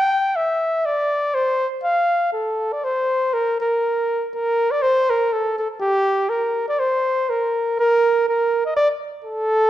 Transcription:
flugelhorn
Already playing: G5
0.36 E5
0.86 D5
1.34 C5
1.83 F5
2.33 A4
2.72 D5
2.84 C5
3.33 A#4
3.60 A#4
4.34 A#4
4.71 D5
4.82 C5
5.10 A#4
5.33 A4
5.59 A4
5.81 G4
6.29 A#4
6.68 D5
6.79 C5
7.30 A#4
7.80 A#4
8.29 A#4
8.65 D#5
8.76 D5
9.24 A4

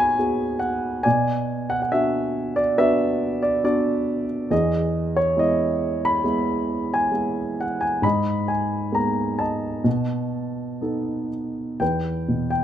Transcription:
grand piano
Already playing: G#2 B3 F#4 G#4 C#5 D#5 G#5 B5 C#6
0.18 B3 F#4 G#4
0.59 F#5
1.03 B2 D5 G#5
1.70 F#5
1.82 F#5
1.92 B3 D4 F#4 E5
2.56 D5
2.78 B3 D4 F#4 B4 E5
3.43 D5
3.64 B3 D4 F#4 D5
4.51 E2 G#4 D#5
5.17 C#5
5.36 G#3 B3 E4 D#5
6.05 B5
6.24 G#3 B3 E4
6.94 G#5
7.12 G#3 B3 E4
7.61 F#5
7.81 G#5
8.02 G#2 D#5 B5
8.48 G#5
8.92 G#3 A#3 B3 A#5
9.39 D#5 A5
9.84 B2
10.81 B3 D#4 A4
11.80 E2 B4 G5
12.28 B2
12.50 G5

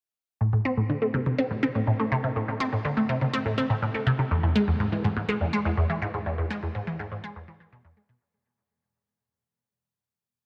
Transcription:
synth arpeggio sound
0.41 A2
0.53 A2
0.65 C4
0.77 A2
0.90 D3
1.02 A3
1.14 C3
1.26 C3
1.38 C4
1.51 A2
1.63 C4
1.75 A2
1.87 A2
2.00 A3
2.12 C3
2.24 C3
2.36 A2
2.48 A2
2.60 C4
2.73 A2
2.85 D3
2.97 A3
3.09 C3
3.21 C3
3.33 C4
3.46 A2
3.58 C4
3.70 A2
3.82 A2
3.94 A3
4.07 C3
4.19 C3
4.31 E2
4.43 E2
4.56 G#3
4.68 E2
4.80 G#2
4.92 E3
5.04 G#2
5.17 G#2
5.29 G#3
5.41 E2
5.53 G#3
5.65 E2
5.77 E2
5.90 E3
6.02 G#2
6.14 G#2
6.26 E2
6.38 E2
6.50 G#3
6.63 E2
6.75 G#2
6.87 E3
6.99 G#2
7.12 G#2
7.24 G#3
7.36 E2
7.48 E3
7.60 E3
7.72 B2
7.85 E2
7.97 G#3
8.09 B2

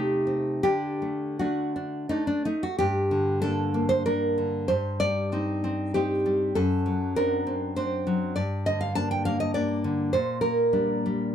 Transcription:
nylon-string guitar
Already playing: C3 A3 D#4 G4
0.27 C4
0.63 D3 D4 G4
1.02 A3
1.39 A3 D4 F#4
1.76 D4
2.09 A3 D4 D#4
2.27 D4
2.45 A3 D#4
2.63 F#4
2.79 G2 G4
3.11 D3
3.42 A#3 D4 A4
3.74 A#3
3.89 C5
4.06 A#3 D4 A#4
4.38 D3
4.68 G2 C5
5.00 G3 D5
5.32 C4 D#4
5.64 C4
5.94 C4 D#4 G4
6.26 G3
6.55 F#2 A4
6.86 F#3
7.16 C4 D4 A#4
7.47 C4
7.76 C4 D4 C5
8.07 F#3
8.36 G2 D5
8.66 D3 D#5
8.81 F5
8.95 A#3 D4 A5
9.11 G5
9.25 A#3 F5
9.40 D#5
9.54 A#3 D4 D5
9.84 D3
10.13 A#2 C5
10.41 A#3 A#4
10.73 G3 D4
11.06 G3

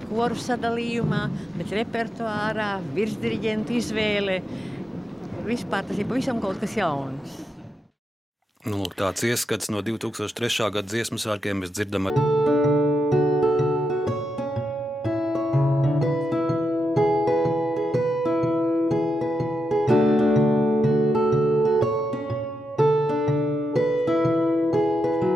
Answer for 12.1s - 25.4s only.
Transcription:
steel-string acoustic guitar
Already playing: A3
12.16 D3 A4
12.46 D4
12.64 D3
13.12 D3 F#4
13.42 A4
13.59 D3
13.90 F#4
14.07 A2 C#5
14.38 C#4
14.56 A2
15.04 A2 E4
15.35 C#5
15.53 C#3
15.84 D3
16.01 E3 B4
16.32 E4
16.49 E3
16.96 E3 G#4
17.27 B4
17.45 E3
17.76 G#4
17.94 E3 B4
18.25 E4
18.43 E3
18.91 E3 G#4
19.21 B4
19.40 E3
19.71 G#4
19.87 D3 A3 D4 F#4 A4
20.19 D4
20.36 D3
20.84 D3 F#4
21.15 A4
21.32 D3
21.65 F#4
21.81 A2 C#5
22.13 C#4
22.30 A2
22.78 D3 A4
23.09 D4
23.28 D3
23.75 E3 B4
24.07 E4
24.25 E3
24.73 E3 G#4
25.04 B4
25.22 F#3

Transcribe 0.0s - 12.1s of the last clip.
koru sadalījumā, bet repertuārā, virsdiriģentu izvēle. Vispār tas ir pavisam kaut kas jauns. Nu, lūk, tāds ieskats no 2003. gada dziesmu svētkiem. Mēs dzirdam